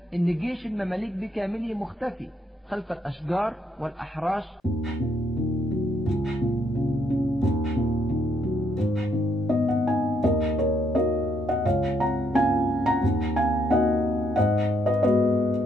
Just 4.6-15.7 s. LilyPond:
<<
  \new Staff \with { instrumentName = "Felt piano" } { \time 4/4 \key ees \minor \tempo 4 = 87 r1 | r2. ees''16 ges''16 aes''8 | <bes' ees''>8 <bes' des''>8 <bes' ees''>8. <ees'' ges''>16 <des'' f''>8 <ges'' bes''>8 <f'' aes''>8. <ges'' bes''>16~ | <ges'' bes''>8 <f'' aes''>8 <ees'' ges''>4 <ees'' ges''>8. <ces'' ees''>16 <ces'' ees''>8. r16 | }
  \new Staff \with { instrumentName = "Felt piano" } { \clef bass \time 4/4 \key ees \minor ees,8 bes,8 ees8 ges8 des,8 bes,8 des8 des'8 | ees,8 bes,8 ees8 ges8 aes,8 ees8 ces'8 ees'8 | ees,4 <bes ees' ges'>4 des,4 <bes des' f'>4 | ees,4 <bes ees' ges'>4 aes,4 <aes ces' ges'>4 | }
>>